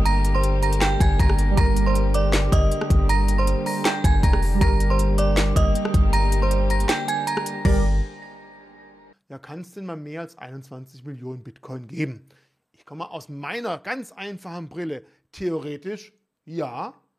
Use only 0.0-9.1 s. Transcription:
<<
  \new Staff \with { instrumentName = "Synth bell" } { \time 4/4 \key g \minor \tempo 4 = 158 <bes'' bes'''>8. <c'' c'''>8. <bes'' bes'''>8 <g'' g'''>8 <aes'' aes'''>8 <bes'' bes'''>4 | <bes'' bes'''>8. <c'' c'''>16 r8 <d'' d'''>4 <ees'' ees'''>4. | <bes'' bes'''>8. <c'' c'''>8. <bes'' bes'''>8 <g'' g'''>8 <aes'' aes'''>8 <bes'' bes'''>4 | <bes'' bes'''>8. <c'' c'''>16 r8 <d'' d'''>4 <ees'' ees'''>4. |
<bes'' bes'''>8. <c'' c'''>8. <bes'' bes'''>8 <g'' g'''>8 <aes'' aes'''>8 <bes'' bes'''>4 | bes'''8 r2. r8 | }
  \new Staff \with { instrumentName = "Synth keys" } { \time 4/4 \key g \minor <g g' bes'>1 | <g g' bes'>1~ | <g g' bes'>1 | <g g' bes'>1~ |
<g g' bes'>1 | <g g' bes' d''>8 r2. r8 | }
  \new Staff \with { instrumentName = "String section" } { \time 4/4 \key g \minor << { <g bes g'>1~ | <g bes g'>1~ | <g bes g'>1 | <g bes g'>1~ |
<g bes g'>1 | <d g bes g'>8 r2. r8 | } \\ { d1~ | d1~ | d1~ | d1~ |
d1 | r1 | } >> }
  \new Staff \with { instrumentName = "808-style bass" } { \clef bass \time 4/4 \key g \minor g,,2~ g,,8 g,,8 g,,4 | g,,2~ g,,8 g,,8 r8 g,,8~ | g,,4~ g,,16 r4 r16 g,,8 f,,4 | g,,2~ g,,8 g,,8 r8 g,,8~ |
g,,2 r2 | g,,4 r2. | }
  \new DrumStaff \with { instrumentName = "Drums" } \drummode { \time 4/4 hh8 hh8 hh8 hh16 hh16 <hc hh sn>8 <hh bd>8 <hh bd>16 ss16 hh8 | <hh bd>8 hh8 hh8 hh8 <hc hh sn>8 <hh bd>8 hh16 ss16 <hh bd>8 | hh8 hh8 hh8 hho8 <hc hh sn>8 <hh bd>8 <hh bd>16 ss16 hho8 | <hh bd>8 hh8 hh8 hh8 <hc hh sn>8 <hh bd>8 hh16 ss16 <hh bd>8 |
hh8 hh8 hh8 hh16 hh16 <hc hh sn>8 hh8 hh16 ss16 hh8 | <cymc bd>4 r4 r4 r4 | }
>>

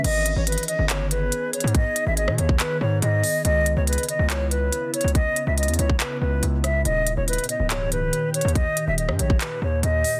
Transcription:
<<
  \new Staff \with { instrumentName = "Flute" } { \time 4/4 \key gis \minor \tempo 4 = 141 dis''8. cis''16 b'8 dis''8 cis''8 b'4 cis''8 | dis''8. e''16 dis''8 cis''8 b'8 cis''8 dis''4 | dis''8. cis''16 b'8 dis''8 cis''8 b'4 cis''8 | dis''8. e''16 dis''8 cis''8 b'8 b'4 e''8 |
dis''8. cis''16 b'8 dis''8 cis''8 b'4 cis''8 | dis''8. e''16 dis''8 cis''8 b'8 cis''8 dis''4 | }
  \new Staff \with { instrumentName = "Ambient pad" } { \time 4/4 \key gis \minor <dis b gis'>1~ | <dis b gis'>1 | <cis b e'>1~ | <cis b e'>1 |
<ais, dis g'>1~ | <ais, dis g'>1 | }
  \new Staff \with { instrumentName = "808-style bass" } { \clef bass \time 4/4 \key gis \minor gis,,8. gis,,8 r8 g,,4~ g,,16 r8. gis,16~ | gis,16 r8 gis,,8 b,16 dis,8 r8 gis,8 gis,8 r8 | cis,8. cis,8 r8 cis,4~ cis,16 r8. cis,16~ | cis,16 r8 cis,8 e,16 cis,8 r8 cis,8 cis,4 |
dis,,8. dis,,8 r8 cis,,4~ cis,,16 r8. dis,16~ | dis,16 r8 dis,,8 g,16 ais,,8 r8 dis,8 dis,8 r8 | }
  \new DrumStaff \with { instrumentName = "Drums" } \drummode { \time 4/4 <cymc hh>8 hh8 hh32 hh32 hh32 hh32 hh8 <hc hh>8 hh8 \tuplet 3/2 { hh16 r16 r16 hh16 hh16 hh16 } | <hh bd>8 hh8 hh16 ss16 hh16 bd16 <hc hh>4 hh8 hho8 | hh8 hh8 hh32 hh32 hh32 hh32 hh8 <hc hh>8 hh8 \tuplet 3/2 { hh16 r16 r16 hh16 hh16 hh16 } | <hh bd>8 hh8 hh32 hh32 hh32 hh32 hh16 bd16 <hc hh>4 hh8 <hh ss>8 |
hh8 hh8 hh32 hh32 hh32 hh32 hh8 <hc hh>8 hh8 \tuplet 3/2 { hh16 r16 r16 hh16 hh16 hh16 } | <hh bd>8 hh8 hh16 ss16 hh16 bd16 <hc hh>4 hh8 hho8 | }
>>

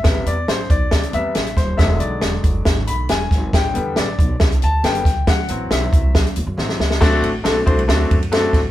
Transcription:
<<
  \new Staff \with { instrumentName = "Grand piano" } { \time 4/4 \key d \mixolydian \tempo 4 = 138 e''8 d''8 c''8 d''4 e''4 c''8 | e''8 d''4. r8 b''8 gis''4 | g''4 d''4 r8 a''8 g''4 | fis''4 e''4 r2 |
<a c' d' fis' a'>8 r8 <a c' d' fis' a'>8 <a c' d' fis' c''>8 <a c' d' fis' a'>8 r8 <a c' d' fis' a'>8 r8 | }
  \new Staff \with { instrumentName = "Grand piano" } { \clef bass \time 4/4 \key d \mixolydian <c g b>8 r2 <c g b>8 r4 | <d fis gis>1 | r8 <d g b>8 r2 <d g b>8 r8 | r8 <e fis c'>4. r4 <e fis c'>8 r8 |
r1 | }
  \new Staff \with { instrumentName = "Upright bass" } { \clef bass \time 4/4 \key d \mixolydian a,,8 e,8 a,,8 b,,8 c,8 e,8 a,,8 ees,,8 | e,,8 b,,8 e,,8 fis,,8 gis,,8 b,,8 e,,8 gis,,8 | a,,8 e,8 a,,8 b,,8 c,8 d,8 fis,,8 cis,8 | d,8 a,,8 b,,8 c,8. r16 d,16 fis,16 a,,8 cis,8 |
d,8 a,,8 b,,8 c,8 d,8 fis,4 a,,8 | }
  \new DrumStaff \with { instrumentName = "Drums" } \drummode { \time 4/4 <hh bd sn>8 hh8 <hh sn>8 <hh bd>8 <hh bd sn>16 hh16 hh8 <hh sn>16 hh16 <hh bd sn>8 | <hh bd sn>8 hh8 <hh sn>8 <hh bd>8 <hh bd sn>8 hh8 <hh sn>8 <hh bd sn>8 | <hh bd sn>8 hh8 <hh sn>8 <hh bd>8 <hh bd sn>16 hh16 hh8 <hh sn>16 hh16 <hh bd sn>8 | <hh bd sn>8 hh8 <hh sn>8 <hh bd>8 <hh bd sn>16 hh16 hh8 sn16 sn16 sn16 sn16 |
<cymc bd sn>8 cymr8 <cymr sn>8 <bd cymr>16 cymr16 <cymr sn>8 <bd cymr>16 cymr16 <cymr sn>8 <bd cymr sn>8 | }
>>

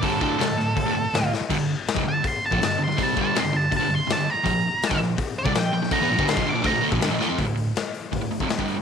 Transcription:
<<
  \new Staff \with { instrumentName = "Lead electric guitar" } { \time 4/4 \key d \minor \tempo 4 = 163 a'8 a'2. r8 | r4. a''8 c'''8 a''8 a''8 c'''8 | a''8 a''8 c'''8 a''8 a''8 c'''8 a''8 bes''8~ | bes''4. r4 d''8 g''4 |
bes''4 c'''8 d'''8 bes''8 r4. | r1 | }
  \new Staff \with { instrumentName = "Overdriven electric guitar" } { \clef bass \time 4/4 \key d \minor <g, d g>8 <d, a, d>8 <c g>16 <d, a,>16 <d, a,>8 <d, a,>16 <d, a,>16 <d, a,>16 r16 <d, a,>16 <d, a,>16 r8 | <g, d>16 <g, d>8 r8 <f, c>16 <g, d>8 r8. <bes, f>16 <g, d>8 <g, d>16 <g, d>16 | <c g c'>8 <g, d g>8 <f, c>16 <g, d>16 <g, d>8 <g, d>16 <g, d>16 <g, d>16 r16 <g, d>16 <g, d>16 r8 | <bes, f>16 <bes, f>8 r8 <g, d>16 <bes, f>8 r8. <c g>16 <bes, f>8 <bes, f>16 <bes, f>16 |
<d a>16 <e b>16 <bes, f>16 <g, d g>8 <bes, f>16 <g, d>16 <bes, f>16 <d a>16 <bes, f>16 <d a>16 <bes, f>16 <g, d>16 <bes, f>16 <d a>16 <f c'>16 | <d, a,>16 <d, a,>16 <d, a,>8 r4 <d, a,>16 <d, a,>16 <d, a,>16 <f, c>16 <d, a,>16 <g, d g>8 <d, a,>16 | }
  \new DrumStaff \with { instrumentName = "Drums" } \drummode { \time 4/4 <hho bd>8 bd8 <hho sn>8 sn8 <hho bd>4 <hho sn>8 sn8 | <cymc hho bd>4 <hho sn>16 bd8. <hho bd>8. bd16 <hho sn>8. sn16 | <hho bd>8 bd8 <hho sn>4 <hho bd>4 <hho sn>4 | <hho bd>4 <hho sn>16 bd16 sn8 <hho bd>8. bd16 <hho sn>8. sn16 |
<hho bd>8. bd16 <hho sn>16 bd8. <hho bd>8. bd16 <hho sn>8 sn8 | <hho bd>8 hho8 <hho sn>8 hho8 <hho bd>8 hho16 bd16 <hho sn>16 bd16 hho8 | }
>>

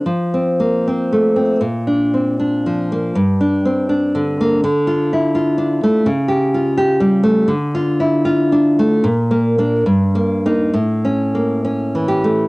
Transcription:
\new Staff \with { instrumentName = "Nylon-string guitar" } { \time 2/4 \key d \minor \tempo 4 = 79 << { r2 | r2 | r2 | r2 |
r2 | r2 | r2 | r4. g'8 | } \\ { \tuplet 3/2 { f8 c'8 bes8 c'8 a8 c'8 } | \tuplet 3/2 { bes,8 d'8 c'8 d'8 f8 bes8 } | \tuplet 3/2 { g,8 d'8 c'8 d'8 d8 bes8 } | \tuplet 3/2 { d8 f'8 e'8 f'8 d'8 a8 } |
\tuplet 3/2 { cis8 g'8 f'8 g'8 g8 a8 } | \tuplet 3/2 { d8 f'8 e'8 f'8 d'8 a8 } | \tuplet 3/2 { bes,8 bes8 <bes d'>8 g,8 bes8 <bes ees'>8 } | \tuplet 3/2 { a,8 cis'8 bes8 cis'8 e8 a8 } | } >> }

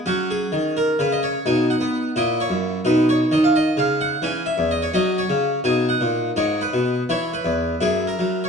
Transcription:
<<
  \new Staff \with { instrumentName = "Harpsichord" } { \time 6/8 \key b \lydian \tempo 4. = 85 << { fis'8 gis'4 ais'8 b'16 dis''16 cis''8 | gis''8 fis''4 dis''8 cis''4 | b'8 cis''8 dis''16 eis''16 dis''8 eis''8 fis''8 | \key fis \mixolydian gis''8 e''8 dis''16 cis''16 dis''8 cis''4 |
gis''8 fis''4 cis''8 b'4 | cis''8 b'4 gis'8 ais'8. cis''16 | } \\ { cis'2. | dis'4. e'4. | dis'2. | cis'4. cis'4. |
dis'4. dis'4. | e'4. e'4. | } >> }
  \new Staff \with { instrumentName = "Harpsichord" } { \clef bass \time 6/8 \key b \lydian fis4 dis4 cis4 | b,8. b8. ais,8. fis,8. | b,4 dis4 cis4 | \key fis \mixolydian e8. e,8. fis8. cis8. |
b,8. ais,8. gis,8. b,8. | e8. e,8. fis,8. fis8. | }
>>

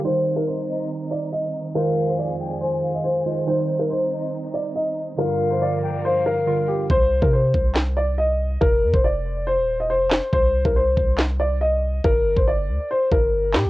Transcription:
<<
  \new Staff \with { instrumentName = "Flute" } { \time 4/4 \key c \minor \tempo 4 = 140 r4. ees''8 r2 | f''4. g''8 aes''8 f''4 ees''8 | r4. ees''8 r2 | f''4. g''8 f''2 |
r1 | r1 | r1 | r1 | }
  \new Staff \with { instrumentName = "Grand piano" } { \time 4/4 \key c \minor c''8. bes'16 c''4 r8 d''8 ees''4 | bes'8. c''16 d''4 c''8. ees''16 c''4 | c''8. bes'16 c''4 r8 d''8 ees''4 | bes'8. c''16 d''4 c''8 bes'4 g'8 |
c''8. bes'16 c''4 r8 d''8 ees''4 | bes'8. c''16 d''4 c''8. ees''16 c''4 | c''8. bes'16 c''4 r8 d''8 ees''4 | bes'8. c''16 d''4 c''8 bes'4 g'8 | }
  \new Staff \with { instrumentName = "Synth keys" } { \time 4/4 \key c \minor <ees g ees' c''>1 | <ees aes f' c''>2.~ <ees aes f' c''>8 <ees aes f' c''>8 | <ees g ees' c''>1 | <d g f' bes'>2. <d g f' bes'>4 |
r1 | r1 | r1 | r1 | }
  \new Staff \with { instrumentName = "String section" } { \time 4/4 \key c \minor <ees c' ees'>1 | <f, aes'>1 | <c' ees'>1 | <g, f bes>1 |
r1 | r1 | r1 | r1 | }
  \new Staff \with { instrumentName = "808-style bass" } { \clef bass \time 4/4 \key c \minor r1 | r1 | r1 | r1 |
c,8. c8. c,2~ c,8 | f,,8 f,16 f,,4. ees,,8. f,,8. r16 | c,8. c,8. c,2~ c,8 | g,,8. g,,8. d,16 r8. g,,4 bes,16 g,,16 | }
  \new DrumStaff \with { instrumentName = "Drums" } \drummode { \time 4/4 r4 r4 r4 r4 | r4 r4 r4 r4 | r4 r4 r4 r4 | r4 r4 r4 r4 |
bd8. bd16 r8 bd8 <hc sn>4 r4 | bd8. bd16 r4 r4 r8 <hc sn>8 | bd8. bd16 r8 bd8 <hc sn>4 r4 | bd8. bd16 r4 r8 bd8 r8 <hc sn>8 | }
>>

